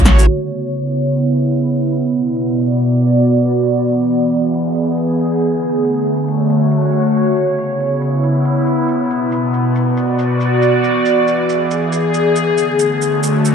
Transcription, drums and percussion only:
0.05 snare, cabasa
0.19 shaker
0.62 shaker
0.84 shaker
1.06 shaker
1.28 shaker
1.50 shaker
1.71 shaker
1.93 shaker
2.14 shaker
2.36 shaker
2.58 shaker
2.80 shaker
3.01 shaker
3.23 shaker
3.45 shaker
3.66 shaker
3.89 shaker
4.10 shaker
4.32 shaker
4.54 shaker
4.75 shaker
4.97 shaker
5.19 shaker
5.41 shaker
5.63 shaker
5.84 shaker
6.06 shaker
6.28 shaker
6.50 shaker
6.71 shaker
6.93 shaker
7.14 shaker
7.37 shaker
7.58 shaker
7.80 shaker
8.02 shaker
8.23 shaker
8.45 shaker
8.67 shaker
8.88 shaker
9.10 shaker
9.32 shaker
9.54 shaker
9.75 shaker
9.97 shaker
10.19 shaker
10.40 shaker
10.62 shaker
10.84 shaker
11.06 shaker
11.28 shaker
11.49 shaker
11.71 shaker
11.93 shaker
12.14 shaker
12.36 shaker
12.58 shaker
12.79 shaker
13.02 shaker
13.23 shaker
13.45 shaker

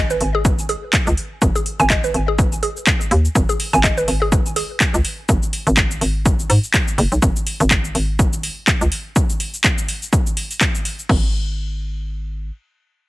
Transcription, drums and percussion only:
0.10 shaker
0.21 open hi-hat
0.45 kick, shaker
0.59 shaker
0.69 open hi-hat
0.93 kick, clap, shaker
1.07 shaker
1.17 open hi-hat
1.42 kick, shaker
1.56 shaker
1.66 open hi-hat
1.80 open hi-hat, shaker
1.90 kick, clap, open hi-hat, shaker
2.04 shaker
2.14 open hi-hat
2.39 kick, shaker
2.52 shaker
2.63 open hi-hat
2.77 shaker
2.87 kick, clap, shaker
3.01 shaker
3.11 open hi-hat
3.25 shaker
3.35 kick, shaker
3.49 shaker
3.60 open hi-hat
3.73 open hi-hat, shaker
3.84 kick, clap, open hi-hat, shaker
3.98 shaker
4.08 open hi-hat
4.32 kick, shaker
4.46 shaker
4.56 open hi-hat
4.80 kick, clap, shaker
4.94 shaker
5.05 open hi-hat
5.29 kick, shaker
5.43 shaker
5.53 open hi-hat
5.67 open hi-hat, shaker
5.77 kick, clap, open hi-hat, shaker
5.91 shaker
6.01 open hi-hat
6.26 kick, shaker
6.39 shaker
6.50 open hi-hat
6.64 shaker
6.74 kick, clap, shaker
6.88 shaker
6.98 open hi-hat
7.12 shaker
7.22 kick, shaker
7.36 shaker
7.47 open hi-hat
7.60 open hi-hat, shaker
7.71 kick, clap, open hi-hat, shaker
7.85 shaker
7.95 open hi-hat
8.19 kick, shaker
8.33 shaker
8.43 open hi-hat
8.68 kick, clap, shaker
8.81 shaker
8.92 open hi-hat
9.16 kick, shaker
9.30 shaker
9.40 open hi-hat
9.54 open hi-hat, shaker
9.64 kick, clap, open hi-hat, shaker
9.78 shaker
9.89 open hi-hat
10.02 shaker
10.13 kick, shaker
10.27 shaker
10.37 open hi-hat
10.51 open hi-hat, shaker
10.61 kick, clap, shaker
10.75 shaker
10.85 open hi-hat
10.99 shaker
11.09 kick, crash

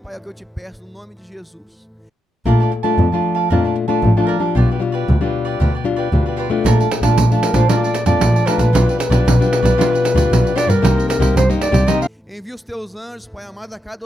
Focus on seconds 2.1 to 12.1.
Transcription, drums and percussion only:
6.66 pandeiro
6.81 pandeiro
6.92 pandeiro
7.03 pandeiro
7.18 pandeiro
7.32 pandeiro
7.43 pandeiro
7.54 pandeiro
7.69 pandeiro
7.84 pandeiro
7.95 pandeiro
8.06 pandeiro
8.21 pandeiro
8.36 pandeiro
8.47 pandeiro
8.59 pandeiro
8.75 pandeiro
8.89 pandeiro
9.00 pandeiro
9.12 pandeiro
9.28 pandeiro
9.42 pandeiro
9.53 pandeiro
9.65 pandeiro
9.81 pandeiro
9.95 pandeiro
10.05 pandeiro
10.17 pandeiro
10.33 pandeiro
10.47 pandeiro
10.58 pandeiro
10.70 pandeiro
10.85 pandeiro
10.99 pandeiro
11.10 pandeiro
11.22 pandeiro
11.37 pandeiro
11.50 pandeiro
11.62 pandeiro
11.74 pandeiro
11.88 pandeiro
12.02 pandeiro

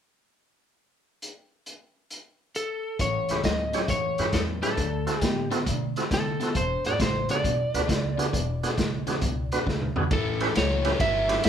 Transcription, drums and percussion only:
1.22 closed hi-hat
1.66 closed hi-hat
2.10 closed hi-hat
2.55 closed hi-hat
2.99 kick, closed hi-hat
3.29 snare, closed hi-hat
3.44 kick, snare, closed hi-hat
3.73 snare, closed hi-hat
3.88 kick, closed hi-hat
4.18 snare, closed hi-hat
4.33 kick, snare, closed hi-hat
4.63 snare, closed hi-hat
4.77 kick, closed hi-hat
5.07 snare, closed hi-hat
5.21 kick, snare, closed hi-hat
5.51 snare, closed hi-hat
5.66 kick, closed hi-hat
5.96 snare, closed hi-hat
6.11 kick, snare, closed hi-hat
6.41 snare, closed hi-hat
6.55 kick, closed hi-hat
6.85 snare, closed hi-hat
7.00 kick, snare, closed hi-hat
7.29 snare, closed hi-hat
7.44 kick, closed hi-hat
7.74 snare, closed hi-hat
7.89 kick, snare, closed hi-hat
8.19 snare, closed hi-hat
8.33 kick, closed hi-hat
8.63 snare, closed hi-hat
8.78 kick, snare, closed hi-hat
9.07 snare, closed hi-hat
9.21 kick, closed hi-hat
9.52 snare, closed hi-hat
9.67 kick, snare
9.82 mid tom
9.96 floor tom
10.11 kick, ride
10.40 snare, ride
10.55 snare, ride
10.85 snare, ride
11.00 kick, ride
11.29 snare, ride
11.44 snare, ride

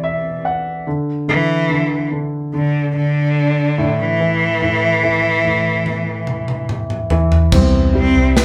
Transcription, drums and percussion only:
5.86 high tom
6.27 mid tom
6.48 mid tom
6.69 mid tom
6.90 mid tom
7.10 floor tom
7.32 floor tom
7.52 kick, floor tom, crash
8.37 snare

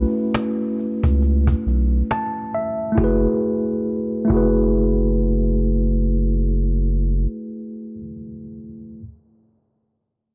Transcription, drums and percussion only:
0.34 cajon slap
0.79 cajon slap
1.03 cajon bass
1.22 cajon slap
1.47 cajon bass
1.68 cajon slap
2.11 cajon slap
2.59 cajon slap
2.98 cajon bass
4.30 cajon bass

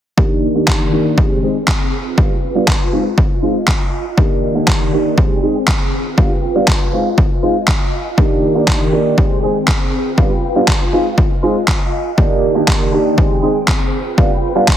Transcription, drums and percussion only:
0.18 kick
0.68 kick, clap
1.18 kick
1.68 kick, clap
2.18 kick
2.68 kick, clap
3.18 kick
3.68 kick, clap
4.18 kick
4.68 kick, clap
5.18 kick
5.68 kick, clap
6.18 kick
6.68 kick, clap
7.18 kick
7.68 kick, clap
8.18 kick
8.68 kick, clap
9.18 kick
9.68 kick, clap
10.18 kick
10.68 kick, clap
11.18 kick
11.68 kick, clap
12.18 kick
12.68 kick, clap
13.18 kick
13.68 kick, clap
14.18 kick
14.68 kick, clap

